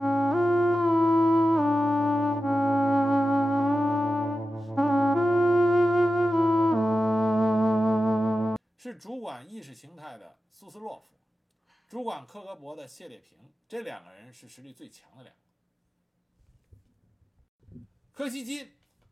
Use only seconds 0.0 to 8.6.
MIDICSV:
0, 0, Header, 1, 3, 480
1, 0, Start_track
1, 0, Tempo, 829876
1, 1392, Tempo, 785340
1, 1393, Time_signature, 3, 2, 24, 8
1, 3792, Tempo, 834492
1, 5074, End_track
2, 0, Start_track
2, 0, Title_t, "Duduk"
2, 0, Program_c, 0, 69
2, 0, Note_on_c, 0, 61, 73
2, 195, Note_on_c, 0, 65, 81
2, 204, Note_off_c, 0, 61, 0
2, 434, Note_off_c, 0, 65, 0
2, 434, Note_on_c, 0, 65, 85
2, 497, Note_off_c, 0, 65, 0
2, 497, Note_on_c, 0, 64, 85
2, 921, Note_on_c, 0, 62, 70
2, 930, Note_off_c, 0, 64, 0
2, 1355, Note_off_c, 0, 62, 0
2, 1355, Note_on_c, 0, 62, 52
2, 1371, Note_on_c, 0, 61, 77
2, 1380, Note_off_c, 0, 62, 0
2, 2120, Note_on_c, 0, 62, 62
2, 2129, Note_off_c, 0, 61, 0
2, 2595, Note_off_c, 0, 62, 0
2, 2838, Note_on_c, 0, 61, 76
2, 2870, Note_on_c, 0, 62, 68
2, 2879, Note_off_c, 0, 61, 0
2, 2916, Note_on_c, 0, 61, 82
2, 2925, Note_off_c, 0, 62, 0
2, 3065, Note_off_c, 0, 61, 0
2, 3069, Note_on_c, 0, 65, 98
2, 3787, Note_on_c, 0, 64, 80
2, 3796, Note_off_c, 0, 65, 0
2, 4029, Note_on_c, 0, 57, 77
2, 4038, Note_off_c, 0, 64, 0
2, 5074, Note_off_c, 0, 57, 0
2, 5074, End_track
3, 0, Start_track
3, 0, Title_t, "Duduk"
3, 0, Program_c, 1, 69
3, 0, Note_on_c, 1, 45, 43
3, 5074, Note_off_c, 1, 45, 0
3, 5074, End_track
0, 0, End_of_file